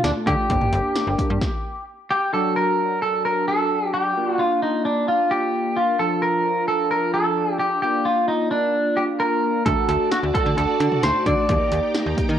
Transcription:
Already playing: A3 D4 F4
0.04 D2 D4, snare, closed hi-hat
0.27 D3 G4, kick, closed hi-hat
0.50 G1 A#3 D4 G4, kick, closed hi-hat
0.62 mid tom
0.73 G1, closed hi-hat
0.96 snare, closed hi-hat
1.07 G1
1.19 kick, closed hi-hat
1.30 G2
1.41 kick, snare
2.10 G4
2.33 F#3 D4 F#4 A4
2.56 A#4
3.02 A4
3.25 A#4
3.48 A4
3.94 G4
4.16 A#3 D4 F4
4.29 F#4
4.39 F4
4.62 D#4
4.85 D4
5.08 F4
5.31 G4
5.76 F4
5.99 F3 D4 F4 A4
6.22 A#4
6.68 A4
6.91 A#4
7.14 A4
7.60 G4
7.82 A#3 D4 F4 G4
8.05 F4
8.28 D#4
8.51 D4
8.97 G4
9.20 A#4
9.65 D2 A3 D4 F#4 A4 D5 A5 D6, kick, closed hi-hat
9.89 D2 F#4 A4, closed hi-hat
10.11 D4 F#4, snare, closed hi-hat
10.23 D2
10.34 F#4 A4, kick, closed hi-hat
10.46 D3
10.57 D2 F#4 A4, closed hi-hat
10.80 D3 D4, closed hi-hat, cowbell
10.92 mid tom
11.03 D2 D#4 C5, snare, closed hi-hat
11.26 D3 D4 D5, kick, closed hi-hat
11.37 D4
11.49 D#2 A#3 D#4 G4 A#5, kick, closed hi-hat
11.72 D#2 G4, closed hi-hat
11.95 D#4, snare, closed hi-hat
12.06 D#2
12.18 G4, kick, closed hi-hat
12.29 D#3

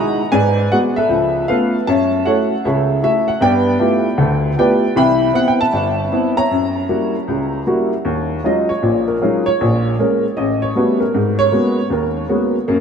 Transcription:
Already playing: G#3 D#4 E4 F#4 D#5 F#5 G#5 A#5
0.32 G#2 B4 D5 G#5
0.72 G#3 B3 F#4 F#5
0.96 A4 B4 E5
1.09 C#2 F3
1.48 A3 B3 C#4 F4 A4 B4 F5
1.87 F#2 C#5 E5 A5
2.25 A3 E4 F#4 A4 C#5 F#5
2.65 C#2 C#3 A4 C#5 E5
3.02 A3 E4 F#4 E5
3.28 F#5
3.40 G2 B3 B4 D5 G5
3.79 A3 B3 E4 F4 G4
4.18 D2 D3
4.57 A3 B3 E4 F4 G4 B4 D5 G5
4.96 C2 E3 E5 G5 B5
5.34 B3 C4 E4 F#5
5.48 G5
5.61 E5 A5
5.73 G1
6.12 B3 C4 E4
6.37 C#5 E5 A#5
6.51 F#2
6.89 G3 A#3 E4 F#4
7.28 C#2
7.67 G3 A#3 E4 F#4
8.05 D#2
8.44 F#3 G#3 C#4 D#4 F4 D#5
8.69 C#5
8.82 A#1 A#2
9.08 A#4
9.22 F#3 G#3 C#4 D#4 F4
9.46 C#5
9.61 A#1 A#2
9.99 G#3 A#3 C#4 A#4
10.37 A1 D#5
10.62 C#5
10.76 G3 A3 B3 C#4 F#4
11.00 A#4
11.14 G#2
11.39 C#5
11.52 G#3 A#3 B3 C#4 F#4
11.90 D#2 A#4
12.29 G#3 A#3 B3 C#4 F#4
12.68 F#2 A#3

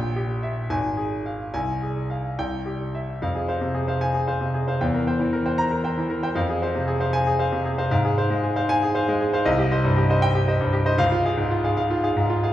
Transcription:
Already playing: A#1 G5
0.16 G4
0.43 E5
0.70 G#1 G#5
0.97 G#4
1.26 F5
1.54 C2 G#5
1.82 G#4
2.10 F5
2.39 C2 G5
2.66 G4
2.95 E5
3.22 F2 F5
3.35 G#4
3.48 C5 F5
3.61 C3
3.74 G#4
3.88 C5 F5
4.01 G#5
4.14 G#4
4.27 C5 F5
4.41 C3
4.54 G#4
4.68 C5 F5
4.81 E2 G5
4.94 A#4
5.07 C5 G5
5.19 E3
5.33 A#4
5.46 C5 G5
5.58 A#5
5.71 A#4
5.84 C5 G5
5.97 E3
6.10 A#4
6.23 C5 G5
6.35 F2 F5
6.49 G#4
6.62 C5 F5
6.75 C3
6.88 G#4
7.00 C5 F5
7.13 G#5
7.27 G#4
7.39 C5 F5
7.52 C3
7.66 G#4
7.78 C5 F5
7.91 G#2 F5
8.05 G#4
8.18 C5 F5
8.30 G#3
8.44 G#4
8.56 C5 F5
8.69 G#5
8.82 G#4
8.95 C5 F5
9.08 G#3
9.21 G#4
9.33 C5 F5
9.46 C2 D#5
9.58 G4
9.72 C5 D#5
9.84 G2
9.97 G4
10.10 C5 D#5
10.22 G5
10.35 G4
10.48 C5 D#5
10.61 G2
10.73 G4
10.86 C5 D#5
10.98 C#2 F5
11.12 F4
11.25 G#4 F5
11.37 G#2
11.51 F4
11.64 G#4 F5
11.77 F5
11.91 F4
12.04 G#4 F5
12.17 G#2
12.30 F4
12.43 G#4 F5

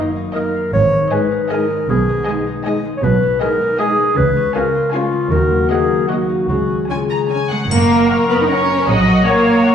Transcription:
Already playing: F#2 F#3 A#3 D#4 A#4 D#5
0.16 D#4
0.34 A#3 D#4 A#4 D#5
0.54 A#3
0.73 G#1 G#2 C#5
0.92 D#3
1.11 G#3 D#4 B4 D#5 G#5
1.31 D#4
1.50 G#3 D#4 A#4 D#5 G#5
1.70 G#3
1.89 B1 B2 G#4
2.09 B3
2.27 G#3 D#4 D#5 G#5
2.47 D#4
2.66 G#3 D#4 D#5 G#5
2.85 G#3
2.97 C#5
3.03 B1 B2 B4
3.23 B3
3.41 G#3 D#4 A#4 D#5 G#5
3.61 D#4
3.79 G#3 D#4 G#4 D#5 G#5
3.99 G#3
4.17 C#2 C#3 B4
4.36 C#4
4.55 G#3 C#4 F4 A#4 F5 G#5
4.75 F4
4.93 G#3 C#4 F4 C#5 F5 G#5
5.12 G#3
5.32 D#2 D#3 A#3 F#4 A#4
5.50 F#3
5.69 A#3 D#4 G#4 D#5 F#5
5.90 A#4
6.08 A#3 F#4 D#5 F#5
6.29 D#4
6.49 C#2 C#3 G#3 F#4 G#4
6.70 C#4
6.89 G#3 C#4 F4 G#4 G#5
7.10 G#4 A#5
7.30 C#4 C#5 G#5
7.50 G#3 G#4 F#5
7.70 F#1 F#2 A#3 A#4, triangle
7.90 F#4
8.10 C#5 F#5
8.29 B3 B4 D#5
8.42 D#4
8.48 C#4 C#5 F#5
8.68 F#4
8.87 A#1 A#2 F#3 F#4 D#5
9.07 F#4
9.26 A#3 A#4 C#5 F#5
9.46 D#5
9.65 C#5 F#5

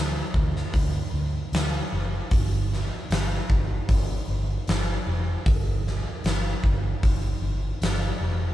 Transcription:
Already playing: D2
0.34 D2, kick
0.56 snare
0.73 D2, kick, open hi-hat
1.13 D2
1.52 D2, snare, open hi-hat
1.92 F#1
2.31 G1, kick, open hi-hat
2.73 snare
3.10 G1, snare, open hi-hat
3.50 G1, kick
3.89 G1, kick, open hi-hat
4.28 G1
4.67 G1, snare, open hi-hat
5.06 F1
5.46 G1, kick, open hi-hat
5.87 snare
6.24 G1, snare, open hi-hat
6.64 G1, kick
7.03 G1, kick, open hi-hat
7.42 G1
7.81 G1, snare, open hi-hat
8.21 F1

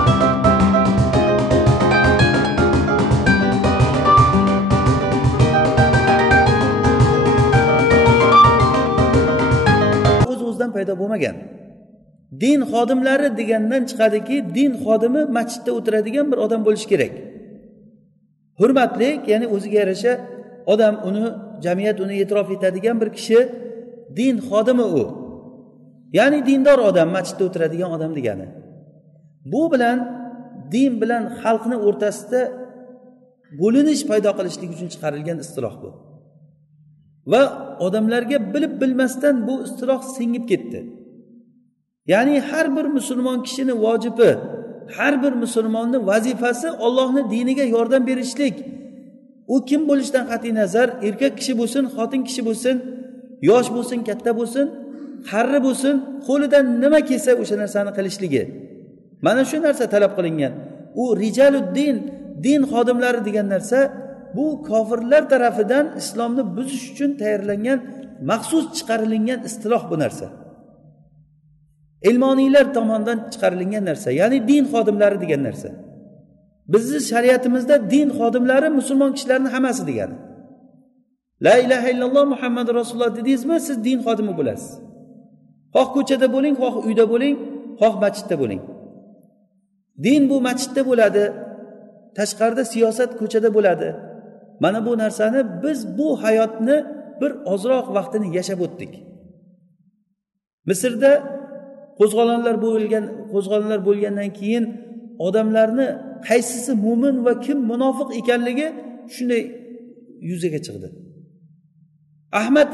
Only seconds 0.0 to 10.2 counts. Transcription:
0.06 C3 G3 C4 E4 G4 C5 E5, cajon bass, cajon slap
0.20 G4 C5 E5, cajon slap
0.32 muted cavaquinho stroke, cajon slap
0.44 G3 C4 E4 G4 C5 E5, cajon bass, cajon slap
0.60 G3, cajon bass, cajon slap
0.73 G4 C5 E5
0.85 G3 C4 E4 G4 C5 E5, cajon slap
0.98 cajon bass
1.13 C3 G#3 D#4 F4 G#4 C5 D#5, cajon bass, cajon slap
1.27 G#4 C5 D#5, cajon slap
1.39 muted cavaquinho stroke, cajon slap
1.50 G#3 D#4 F4 G#4 C5 D#5, cajon bass, cajon slap
1.66 C3 F4 G#4 C5 D#5, cajon bass
1.80 G#3 D#4 F4 G#4 C5 D#5, cajon slap
1.91 F4 G#4 C5 D#5 G5, cajon slap
2.04 G#4 C5 D#5, cajon bass, cajon slap
2.19 D3 G#3 D4 F4 G#4 D5 F5 G#5, cajon bass
2.33 G#4 D5 F5, cajon slap
2.44 G#5, muted cavaquinho stroke, cajon slap
2.58 G#3 D4 F4 G#4 D5 F5, cajon bass, cajon slap
2.73 D3, cajon bass, cajon slap
2.87 G#4 D5 F5, cajon slap
2.99 G#3 D4 F4 G#4 D5 F5, cajon slap
3.11 cajon bass
3.26 G3 B3 D4 G4 B4 D5 G5, cajon bass, cajon slap
3.41 B3 D4 G4 B4 D5
3.52 muted cavaquinho stroke, cajon slap
3.64 B3 G4 B4 D5 D#5, cajon bass, cajon slap
3.80 D3 D4 G4 B4 D5, cajon bass
3.94 G4 B4 D5, cajon slap
4.05 B3 D4 G4 B4 D5, cajon slap
4.17 G4 B4 D5, cajon bass, cajon slap
4.33 G3 B3 D4 G4 B4 D5, cajon bass, cajon slap
4.47 G4 B4 D5, cajon slap
4.58 muted cavaquinho stroke, cajon slap
4.70 B3 D4 G4 B4 D5, cajon bass, cajon slap
4.86 D3, cajon bass, cajon slap
5.01 G4 B4 D5
5.11 B3 D4 G4 B4 D5, cajon slap
5.24 cajon bass
5.32 G#4
5.39 D#3 A#3 D#4 G4 A#4 D#5 G5, cajon bass, cajon slap
5.53 A#4 D#5 G5, cajon slap
5.65 muted cavaquinho stroke, cajon slap
5.77 A#3 D#4 G4 A#4 D#5 G5, cajon bass, cajon slap
5.93 A#2 G4 A#4 D#5 G5, cajon bass
6.07 A#3 D#4 G4 A#4 D#5 G5 G#5, cajon slap
6.19 G4 A#4 D#5 G5 A#5, cajon slap
6.31 A#4 D#5 G5, cajon bass, cajon slap
6.46 G#2 D#3 A#3 C4 G#4 A#4 C5 G#5, cajon bass
6.61 C5 G#5, cajon slap
6.72 muted cavaquinho stroke, cajon slap
6.83 D#3 A#3 C4 C5 G#5, cajon bass, cajon slap
7.00 D#3, cajon bass, cajon slap
7.13 C5 G#5, cajon slap
7.25 D#3 A#3 C4 A#4 C5 G#5, cajon slap
7.38 cajon bass
7.52 D#3 A#3 D4 G4 A#4 D5 D#5 G5, cajon bass, cajon slap
7.67 G4 D5 D#5
7.79 muted cavaquinho stroke, cajon slap
7.90 A#3 D4 G4 D5 D#5 A#5, cajon bass, cajon slap
8.06 A#2 D4 G4 D5 D#5 A#5, cajon bass
8.20 A#3 D4 G4 D5 D#5 C6, cajon slap
8.32 D4 G4 D5 D#5 D6, cajon slap
8.44 G4 D5 D#5 A#5, cajon bass, cajon slap
8.60 D#3 A#3 C4 D#4 G4 A#4 C5 D#5 C6, cajon bass
8.74 A#4 C5 D#5, cajon slap
8.85 muted cavaquinho stroke, cajon slap
8.97 A#3 C4 G4 A#4 C5 D#5, cajon bass, cajon slap
9.13 D#3 A#4, cajon bass, cajon slap
9.28 A#4 C5 D#5
9.38 A#3 C4 D#4 G4 A#4 C5 D#5, cajon slap
9.51 cajon bass
9.66 G#2 D#3 G#3 C4 D#4 G#4 C5 D#5 G#5, cajon bass, cajon slap
9.81 G#4 C5 D#5, cajon slap
9.92 muted cavaquinho stroke, cajon slap
10.05 G#4 C5 D#5 F5, cajon bass, cajon slap
10.20 D#3 G#3 C4 D#4 G#4, cajon bass

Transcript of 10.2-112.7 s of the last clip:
o'z uz o'zidan paydo bo'lmagan. Din xodimlari degandan chiqadiki din xodimi masjidda o'tiradigan bir odam bo'lishi kerak. Hurmatli ya'ni o'ziga yarasha odam uni jamiyat uni e'tirof etadigan bir kishi din xodimi u. Ya'ni dindor odam masjidda o'tiradigan odam degani. Bu bilan din bilan xalqni o'rtasida bo'linish paydo qilishlik uchun chiqarilgan istiloh bu. Va odamlarga bilib bilmasdan bu istiloh singib ketdi. Ya'ni har bir musulmon kishini vojibi har bir musulmonni vazifasi ollohni diniga yordam berishlik. U kim bo'lishidan qat'iy nazar? Erkak kishi bo'lsin xotin kishi bo'lsin yosh bo'lsin katta bo'lsin qarri bo'lsin qo'lidan nima kelsa o'sha narsani qilishligi. Mana shu narsa talab qilingan. U rijaluddin din xodimlari degan narsa bu kofirlar tarafidan islomni buzish uchun tayyorlangan maxsus chiqarilingan istiloh bu narsa. Ilmoniylar tomonidan chiqarilgan narsa ya'ni din xodimlari degan narsa. Bizni shariatimizda din xodimlari musulmon kishilarni hammasi degani. La ilaha illalloh muhammad rasululloh dedingizmi siz din xodimi bo'lasiz. Xoh ko'chada bo'ling xoh uyda bo'ling xoh masjidda bo'ling. Din bu masjidda bo'ladi tashqarida siyosat ko'chada bo'ladi. Mana bu narsani biz bu hayotni bir ozroq vaqtini yashab o'tdik. Misrda qo'zg'olonlar bo'lgan qo'zg'olonlar bo'lgandan keyin odamlarni qaysisi mo'min va kim munofiq ekanligi shunday yuzaga chiqdi. Ahmad